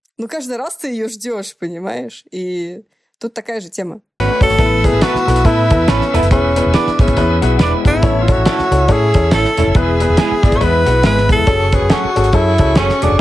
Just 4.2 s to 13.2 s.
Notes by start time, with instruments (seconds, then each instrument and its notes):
Already playing: clean electric guitar A3 F#4 C#5, grand piano C#4 F#4 B4 C#5, tenor saxophone B4, tonewheel organ B4 C#5 F#5 C#6
4.41 fingered electric bass F#1, grand piano C#4 F#4 B4 C#5, tenor saxophone A4, kick, closed hi-hat
4.50 fingered electric bass G#1, closed hi-hat
4.58 fingered electric bass A1, grand piano A2 B3 E4 A4 B4, tonewheel organ E5 A5 E6, kick, closed hi-hat
4.84 grand piano B3 E4 A4 B4, tenor saxophone G#4, kick, closed hi-hat
4.92 fingered electric bass A1
5.01 clean electric guitar B3 E4 A4 B4, grand piano B3 E4 A4 B4, tenor saxophone F#4, snare, closed hi-hat
5.14 muted fingered electric bass stroke, snare
5.27 fingered electric bass B1, grand piano B3 E4 A4 B4, closed hi-hat
5.36 closed hi-hat
5.45 fingered electric bass A2, grand piano B3 E4 A4 B4, tenor saxophone E4, kick, closed hi-hat
5.70 fingered electric bass E2, grand piano B3 E4 A4 B4, kick, closed hi-hat
5.87 fingered electric bass A1, clean electric guitar B3 E4 A4 B4, grand piano B3 E4 A4 B4, tenor saxophone C#4, snare, closed hi-hat
6.01 snare
6.13 fingered electric bass E1, clean electric guitar B3 E4 A4 B4, grand piano B3 E4 A4 B4, tenor saxophone E4, closed hi-hat
6.22 fingered electric bass F#1, closed hi-hat
6.31 fingered electric bass E1, grand piano E3 B3 E4 G#4 B4, tenor saxophone C#4, tonewheel organ E5 G#5 E6, kick, closed hi-hat
6.56 grand piano B3 E4 G#4 B4, closed hi-hat
6.66 fingered electric bass E1
6.74 clean electric guitar B3 E4 G#4 B4, grand piano B3 E4 G#4 B4, tenor saxophone D4, snare, closed hi-hat
6.87 muted fingered electric bass stroke, snare
6.99 fingered electric bass G#1, grand piano B3 E4 G#4 B4, tenor saxophone C#4, kick, closed hi-hat
7.08 kick, closed hi-hat
7.17 fingered electric bass E2, grand piano B3 E4 G#4 B4, kick, closed hi-hat
7.42 fingered electric bass B1, grand piano B3 E4 G#4 B4, clean electric guitar F#4, closed hi-hat
7.59 clean electric guitar G#3 B3 E4 G#4 B4, grand piano B3 E4 G#4 B4, tenor saxophone D4, snare, closed hi-hat
7.84 fingered electric bass F#1, clean electric guitar D3 B3, grand piano B3 E4 G#4 B4, tenor saxophone E4, kick, closed hi-hat
7.94 fingered electric bass G#1
8.02 fingered electric bass A1, grand piano A2 C#4 E4 A4 C#5, tonewheel organ C#5, kick, closed hi-hat
8.22 tenor saxophone F4
8.28 grand piano C#4 E4 A4 C#5, tenor saxophone F#4, kick, closed hi-hat
8.37 fingered electric bass A1
8.45 clean electric guitar A3 C#4 E4 A4, grand piano C#4 E4 A4 C#5, snare, closed hi-hat
8.58 muted fingered electric bass stroke, snare
8.71 fingered electric bass C#2, grand piano C#4 E4 A4 C#5, closed hi-hat
8.88 fingered electric bass A2, grand piano C#4 E4 A4 C#5, tenor saxophone G#4, kick, closed hi-hat
9.14 fingered electric bass E2, grand piano C#4 E4 A4 C#5, kick, closed hi-hat
9.31 fingered electric bass A1, clean electric guitar A3 C#4 E4 A4, grand piano C#4 E4 C#5, tenor saxophone A4, snare, closed hi-hat
9.44 snare
9.57 fingered electric bass E1, clean electric guitar A3 C#4 E4 A4, grand piano C#4 E4 A4 C#5, closed hi-hat
9.67 fingered electric bass F#1, tenor saxophone A4
9.75 fingered electric bass E1, grand piano E3 B3 E4 G#4 B4, tenor saxophone G#4, tonewheel organ B4 G#5, kick, closed hi-hat
10.00 grand piano B3 E4 G#4 B4, closed hi-hat
10.09 fingered electric bass E1
10.17 clean electric guitar G#3 B3 E4 G#4, grand piano B3 E4 G#4 B4, snare, closed hi-hat
10.31 muted fingered electric bass stroke
10.43 fingered electric bass G#1, grand piano B3 E4 G#4 D5, kick, closed hi-hat
10.52 kick, closed hi-hat
10.57 fingered electric bass E2, grand piano B3 E4 G#4 B4, clean electric guitar E4, tenor saxophone C#5
10.61 clean electric guitar G#3, tenor saxophone B4, kick, closed hi-hat
10.86 fingered electric bass B1, grand piano B3 E4 G#4 B4, clean electric guitar F#4, closed hi-hat
11.03 fingered electric bass G#1, clean electric guitar G#3 B3 E4 G#4, grand piano B3 E4 G#4 B4, tenor saxophone B4, snare, closed hi-hat
11.17 snare
11.29 grand piano B3 E4 G#4 B4, tenor saxophone A4, kick, closed hi-hat
11.38 fingered electric bass E1
11.47 fingered electric bass F#1, grand piano C#4 F#4 G#4 A4, tonewheel organ A4 F#5 C#6, kick, closed hi-hat
11.72 grand piano C#4 F#4 G#4 B4, tenor saxophone G#4, kick, closed hi-hat
11.82 fingered electric bass F#1
11.90 clean electric guitar F#3 A3 C#4 G#4, grand piano C#4 F#4 G#4 A4, tenor saxophone F#4, snare, closed hi-hat
12.04 muted fingered electric bass stroke
12.15 fingered electric bass G#1, grand piano C#4 F#4 G#4 A4, closed hi-hat
12.24 closed hi-hat
12.33 fingered electric bass F#2, grand piano C#4 F#4 G#4 A4, tenor saxophone E4, kick, closed hi-hat
12.58 fingered electric bass C#2, grand piano C#4 F#4 G#4 A4, kick, closed hi-hat
12.75 fingered electric bass F#1, clean electric guitar F#3 A3 C#4 G#4, tenor saxophone C#4, grand piano G#4 A4, snare, closed hi-hat
12.89 snare
13.02 fingered electric bass E1, clean electric guitar F#3 A3 C#4 G#4, grand piano C#4 F#4 G#4 A4, tenor saxophone D4, closed hi-hat
13.11 fingered electric bass F#1